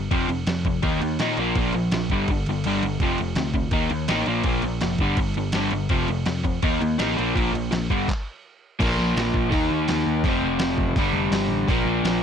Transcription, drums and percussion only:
0.11 kick, crash
0.29 crash
0.47 snare, crash
0.65 kick, crash
0.83 kick, crash
1.02 crash
1.19 snare, crash
1.37 crash
1.55 kick, crash
1.73 crash
1.91 snare, crash
2.10 kick, crash
2.28 kick, crash
2.46 crash
2.64 crash
2.83 crash
3.00 kick, crash
3.18 crash
3.35 snare, crash
3.54 kick, crash
3.71 kick, crash
3.90 crash
4.08 snare, crash
4.26 crash
4.43 kick, crash
4.62 crash
4.81 snare, crash
4.98 kick, crash
5.17 kick, crash
5.34 crash
5.52 snare, crash
5.71 crash
5.89 kick, crash
6.08 crash
6.26 snare, crash
6.45 kick, crash
6.62 kick, crash
6.82 crash
6.99 snare, crash
7.19 crash
7.36 kick, crash
7.55 crash
7.72 snare, crash
7.90 kick, crash
8.08 kick, clap
8.80 kick, open hi-hat, crash
9.17 snare, open hi-hat
9.34 kick
9.52 kick, open hi-hat
9.88 snare, open hi-hat
10.24 kick, open hi-hat
10.59 snare, open hi-hat
10.78 kick
10.96 kick, open hi-hat
11.32 snare, open hi-hat
11.68 kick, open hi-hat
12.05 snare, open hi-hat

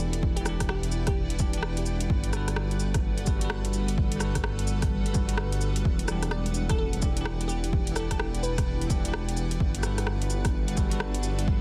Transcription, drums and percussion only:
0.13 closed hi-hat
0.23 kick
0.37 closed hi-hat
0.46 cross-stick, cabasa
0.60 kick, cross-stick, closed hi-hat
0.69 cross-stick
0.83 closed hi-hat
0.92 cabasa
1.07 kick, cross-stick, closed hi-hat
1.30 closed hi-hat
1.39 kick, cabasa
1.53 closed hi-hat
1.63 cross-stick
1.77 closed hi-hat
1.86 cabasa
2.00 closed hi-hat
2.10 kick
2.24 closed hi-hat
2.33 cross-stick, cabasa
2.48 cross-stick, closed hi-hat
2.56 cross-stick
2.71 closed hi-hat
2.80 cabasa
2.94 kick, cross-stick, closed hi-hat
3.18 closed hi-hat
3.26 kick, cabasa
3.41 closed hi-hat
3.50 cross-stick
3.65 closed hi-hat
3.73 cabasa
3.88 closed hi-hat
3.98 kick
4.12 closed hi-hat
4.20 cross-stick, cabasa
4.35 kick, cross-stick, closed hi-hat
4.44 cross-stick
4.59 closed hi-hat
4.67 cabasa
4.82 kick, cross-stick, closed hi-hat
5.06 closed hi-hat
5.14 kick, cabasa
5.29 closed hi-hat
5.37 cross-stick
5.52 closed hi-hat
5.61 cabasa
5.76 closed hi-hat
5.85 kick
5.99 closed hi-hat
6.08 cross-stick, cabasa
6.23 cross-stick, closed hi-hat
6.31 cross-stick
6.46 closed hi-hat
6.54 cabasa
6.69 kick, cross-stick, closed hi-hat
6.93 closed hi-hat
7.02 kick, cabasa
7.17 closed hi-hat
7.25 cross-stick
7.41 closed hi-hat
7.49 cabasa
7.64 closed hi-hat
7.73 kick
7.87 closed hi-hat
7.96 cross-stick, cabasa
8.11 kick, cross-stick, closed hi-hat
8.20 cross-stick
8.35 closed hi-hat
8.44 cabasa
8.58 kick, cross-stick, closed hi-hat
8.81 closed hi-hat
8.90 kick, cabasa
9.05 closed hi-hat
9.14 cross-stick
9.29 closed hi-hat
9.37 cabasa
9.51 closed hi-hat
9.60 kick
9.75 closed hi-hat
9.83 cross-stick, cabasa
9.98 cross-stick, closed hi-hat
10.07 cross-stick
10.22 closed hi-hat
10.30 cabasa
10.45 kick, cross-stick, closed hi-hat
10.68 closed hi-hat
10.77 kick, cabasa
10.91 closed hi-hat
11.00 cross-stick
11.14 closed hi-hat
11.23 cabasa
11.39 closed hi-hat
11.48 kick

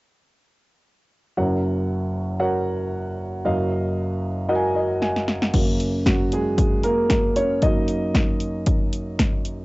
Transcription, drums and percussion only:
5.02 snare
5.16 snare
5.28 snare
5.42 snare
5.54 kick, closed hi-hat, crash
5.80 closed hi-hat
6.06 kick, snare, closed hi-hat
6.32 closed hi-hat
6.58 kick, closed hi-hat
6.83 closed hi-hat
7.10 kick, snare, closed hi-hat
7.36 closed hi-hat
7.62 kick, closed hi-hat
7.88 closed hi-hat
8.15 kick, snare, closed hi-hat
8.40 closed hi-hat
8.66 kick, closed hi-hat
8.93 closed hi-hat
9.19 kick, snare, closed hi-hat
9.45 closed hi-hat

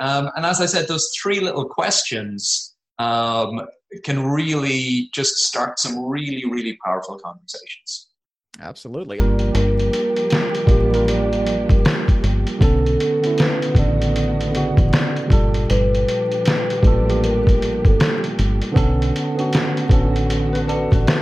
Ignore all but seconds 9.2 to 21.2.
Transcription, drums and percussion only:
9.39 closed hi-hat
9.55 closed hi-hat
9.79 closed hi-hat
9.93 closed hi-hat
10.16 closed hi-hat
10.30 snare, closed hi-hat
10.55 closed hi-hat
10.67 kick, closed hi-hat
10.94 closed hi-hat
11.08 closed hi-hat
11.33 closed hi-hat
11.46 closed hi-hat
11.69 kick, closed hi-hat
11.85 snare, closed hi-hat
12.08 kick, closed hi-hat
12.24 closed hi-hat
12.47 closed hi-hat
12.61 kick, closed hi-hat
12.86 closed hi-hat
13.00 closed hi-hat
13.24 closed hi-hat
13.38 snare, closed hi-hat
13.62 closed hi-hat
13.75 kick, closed hi-hat
14.02 closed hi-hat
14.16 closed hi-hat
14.41 closed hi-hat
14.55 closed hi-hat
14.77 kick, closed hi-hat
14.93 snare, closed hi-hat
15.16 closed hi-hat
15.30 kick, closed hi-hat
15.54 closed hi-hat
15.70 closed hi-hat
15.95 closed hi-hat
16.09 closed hi-hat
16.32 closed hi-hat
16.45 snare, closed hi-hat
16.70 closed hi-hat
16.83 kick, closed hi-hat
17.10 closed hi-hat
17.24 closed hi-hat
17.47 kick, closed hi-hat
17.62 closed hi-hat
17.85 kick, closed hi-hat
18.00 snare, closed hi-hat
18.24 closed hi-hat
18.39 closed hi-hat
18.62 closed hi-hat
18.76 kick, closed hi-hat
19.02 closed hi-hat
19.16 closed hi-hat
19.39 closed hi-hat
19.53 snare, closed hi-hat
19.77 closed hi-hat
19.89 kick, closed hi-hat
20.16 closed hi-hat
20.30 closed hi-hat
20.55 closed hi-hat
20.69 closed hi-hat
20.92 kick, closed hi-hat
21.07 snare, closed hi-hat

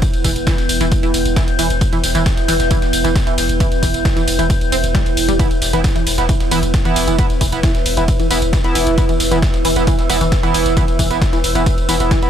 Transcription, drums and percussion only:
0.02 kick, closed hi-hat, ride, tambourine
0.14 ride, tambourine
0.24 kick, closed hi-hat, open hi-hat, ride, tambourine
0.36 closed hi-hat, ride, tambourine
0.47 kick, snare, closed hi-hat, ride, tambourine
0.58 snare, ride, tambourine
0.69 closed hi-hat, open hi-hat, ride, tambourine
0.81 closed hi-hat, ride, tambourine
0.92 kick, closed hi-hat, ride, tambourine
1.03 ride, tambourine
1.14 closed hi-hat, open hi-hat, ride, tambourine
1.25 closed hi-hat, ride, tambourine
1.36 kick, snare, closed hi-hat, ride, tambourine
1.48 closed hi-hat, ride, tambourine
1.59 closed hi-hat, open hi-hat, ride, tambourine
1.70 closed hi-hat, ride, tambourine
1.81 kick, closed hi-hat, ride, tambourine
1.93 ride, tambourine
2.04 snare, closed hi-hat, open hi-hat, ride, tambourine
2.15 closed hi-hat, ride, tambourine
2.26 kick, snare, closed hi-hat, ride, tambourine
2.37 snare, ride, tambourine
2.48 closed hi-hat, open hi-hat, ride, tambourine
2.60 snare, closed hi-hat, ride, tambourine
2.71 kick, closed hi-hat, ride, tambourine
2.82 snare, ride, tambourine
2.93 closed hi-hat, open hi-hat, ride, tambourine
3.05 closed hi-hat, ride, tambourine
3.16 kick, snare, closed hi-hat, ride, tambourine
3.27 closed hi-hat, ride, tambourine
3.38 snare, closed hi-hat, open hi-hat, ride, tambourine
3.49 closed hi-hat, ride, tambourine
3.60 kick, closed hi-hat, ride, tambourine
3.72 ride, tambourine
3.83 kick, closed hi-hat, open hi-hat, ride, tambourine
3.94 closed hi-hat, ride, tambourine
4.05 kick, snare, closed hi-hat, ride, tambourine
4.17 snare, ride, tambourine
4.28 closed hi-hat, open hi-hat, ride, tambourine
4.39 closed hi-hat, ride, tambourine
4.50 kick, closed hi-hat, ride, tambourine
4.61 ride, tambourine
4.72 closed hi-hat, open hi-hat, ride, tambourine
4.84 closed hi-hat, ride, tambourine
4.95 kick, snare, closed hi-hat, ride, tambourine
5.06 closed hi-hat, ride, tambourine
5.17 closed hi-hat, open hi-hat, ride, tambourine
5.29 closed hi-hat, ride, tambourine
5.39 kick, closed hi-hat, ride, tambourine
5.51 ride, tambourine
5.62 snare, closed hi-hat, open hi-hat, ride, tambourine
5.73 closed hi-hat, ride, tambourine
5.84 kick, snare, closed hi-hat, ride, tambourine
5.96 snare, ride, tambourine
6.07 closed hi-hat, open hi-hat, ride, tambourine
6.18 snare, closed hi-hat, ride, tambourine
6.29 kick, closed hi-hat, ride, tambourine
6.40 snare, ride, tambourine
6.51 closed hi-hat, open hi-hat, ride, tambourine
6.63 closed hi-hat, ride, tambourine
6.74 kick, snare, closed hi-hat, ride, tambourine
6.85 closed hi-hat, ride, tambourine
6.96 snare, closed hi-hat, open hi-hat, ride, tambourine
7.08 closed hi-hat, ride, tambourine
7.19 kick, closed hi-hat, ride, tambourine
7.30 ride, tambourine
7.41 kick, closed hi-hat, open hi-hat, ride, tambourine
7.52 closed hi-hat, ride, tambourine
7.63 kick, snare, closed hi-hat, ride, tambourine
7.75 snare, ride, tambourine
7.86 closed hi-hat, open hi-hat, ride, tambourine
7.97 closed hi-hat, ride, tambourine
8.08 kick, closed hi-hat, ride, tambourine
8.20 ride, tambourine
8.31 closed hi-hat, open hi-hat, ride, tambourine
8.42 closed hi-hat, ride, tambourine
8.53 kick, snare, closed hi-hat, ride, tambourine
8.64 closed hi-hat, ride, tambourine
8.75 closed hi-hat, open hi-hat, ride, tambourine
8.87 closed hi-hat, ride, tambourine
8.98 kick, closed hi-hat, ride, tambourine
9.09 ride, tambourine
9.20 snare, closed hi-hat, open hi-hat, ride, tambourine
9.31 closed hi-hat, ride, tambourine
9.42 kick, snare, closed hi-hat, ride, tambourine
9.54 snare, ride, tambourine
9.65 closed hi-hat, open hi-hat, ride, tambourine
9.76 snare, closed hi-hat, ride, tambourine
9.87 kick, closed hi-hat, ride, tambourine
9.99 snare, ride, tambourine
10.10 closed hi-hat, open hi-hat, ride, tambourine
10.21 closed hi-hat, ride, tambourine
10.32 kick, snare, closed hi-hat, ride, tambourine
10.43 closed hi-hat, ride, tambourine
10.54 snare, closed hi-hat, open hi-hat, ride, tambourine
10.66 closed hi-hat, ride, tambourine
10.77 kick, closed hi-hat, ride, tambourine
10.88 ride, tambourine
10.99 kick, closed hi-hat, open hi-hat, ride, tambourine
11.11 closed hi-hat, ride, tambourine
11.21 kick, snare, closed hi-hat, ride, tambourine
11.33 snare, ride, tambourine
11.44 closed hi-hat, open hi-hat, ride, tambourine
11.55 closed hi-hat, ride, tambourine
11.66 kick, closed hi-hat, ride, tambourine
11.78 ride, tambourine
11.89 closed hi-hat, open hi-hat, ride, tambourine
12.00 closed hi-hat, ride, tambourine
12.11 kick, snare, closed hi-hat, ride, tambourine
12.23 closed hi-hat, ride, tambourine

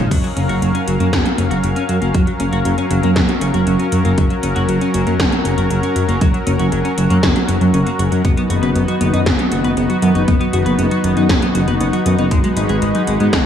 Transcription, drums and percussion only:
0.11 kick, closed hi-hat, crash
0.24 closed hi-hat
0.37 closed hi-hat
0.49 closed hi-hat
0.62 closed hi-hat
0.75 closed hi-hat
0.88 closed hi-hat
1.00 closed hi-hat
1.13 kick, snare, closed hi-hat
1.26 closed hi-hat
1.38 closed hi-hat
1.51 closed hi-hat
1.64 closed hi-hat
1.76 closed hi-hat
1.89 closed hi-hat
2.02 closed hi-hat
2.14 kick, closed hi-hat
2.27 closed hi-hat
2.40 closed hi-hat
2.53 closed hi-hat
2.65 closed hi-hat
2.78 closed hi-hat
2.91 closed hi-hat
3.03 closed hi-hat
3.16 kick, snare, closed hi-hat
3.29 closed hi-hat
3.41 closed hi-hat
3.54 closed hi-hat
3.67 closed hi-hat
3.79 closed hi-hat
3.92 closed hi-hat
4.05 closed hi-hat
4.18 kick, closed hi-hat
4.30 closed hi-hat
4.43 closed hi-hat
4.56 closed hi-hat
4.69 closed hi-hat
4.81 closed hi-hat
4.94 closed hi-hat
5.07 closed hi-hat
5.20 kick, snare, closed hi-hat
5.32 closed hi-hat
5.45 closed hi-hat
5.58 closed hi-hat
5.70 closed hi-hat
5.83 closed hi-hat
5.96 closed hi-hat
6.09 closed hi-hat
6.21 kick, closed hi-hat
6.34 closed hi-hat
6.47 closed hi-hat
6.59 closed hi-hat
6.72 closed hi-hat
6.85 closed hi-hat
6.98 closed hi-hat
7.10 closed hi-hat
7.23 kick, snare, closed hi-hat
7.36 closed hi-hat
7.49 closed hi-hat
7.61 closed hi-hat
7.74 closed hi-hat
7.87 closed hi-hat
7.99 closed hi-hat
8.12 closed hi-hat
8.25 kick, closed hi-hat
8.37 closed hi-hat
8.50 closed hi-hat
8.63 closed hi-hat
8.76 closed hi-hat
8.88 closed hi-hat
9.01 closed hi-hat
9.14 closed hi-hat
9.26 kick, snare, closed hi-hat
9.39 closed hi-hat
9.52 closed hi-hat
9.64 closed hi-hat
9.77 closed hi-hat
9.90 closed hi-hat
10.02 closed hi-hat
10.15 closed hi-hat
10.28 kick, closed hi-hat
10.41 closed hi-hat
10.53 closed hi-hat
10.66 closed hi-hat
10.79 closed hi-hat
10.91 closed hi-hat
11.04 closed hi-hat
11.17 closed hi-hat
11.29 kick, snare, closed hi-hat
11.42 closed hi-hat
11.55 closed hi-hat
11.68 closed hi-hat
11.80 closed hi-hat
11.93 closed hi-hat
12.06 closed hi-hat
12.19 closed hi-hat
12.31 kick, closed hi-hat
12.44 closed hi-hat
12.57 closed hi-hat
12.69 closed hi-hat
12.82 closed hi-hat
12.95 closed hi-hat
13.07 closed hi-hat
13.20 closed hi-hat
13.33 kick, snare, closed hi-hat

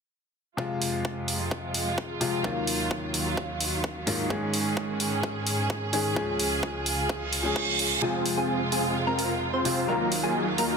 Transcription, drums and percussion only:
0.58 kick
0.82 open hi-hat
1.05 kick
1.28 open hi-hat
1.51 kick
1.74 open hi-hat
1.98 kick
2.21 open hi-hat
2.44 kick
2.67 open hi-hat
2.91 kick
3.14 open hi-hat
3.37 kick
3.60 open hi-hat
3.84 kick
4.07 open hi-hat
4.30 kick
4.54 open hi-hat
4.77 kick
5.00 open hi-hat
5.23 kick
5.47 open hi-hat
5.70 kick
5.93 open hi-hat
6.16 kick
6.40 open hi-hat
6.63 kick
6.86 open hi-hat
7.09 kick
7.33 open hi-hat
7.56 kick
7.79 open hi-hat
8.26 open hi-hat
8.72 open hi-hat
9.19 open hi-hat
9.65 open hi-hat
10.12 open hi-hat
10.58 open hi-hat

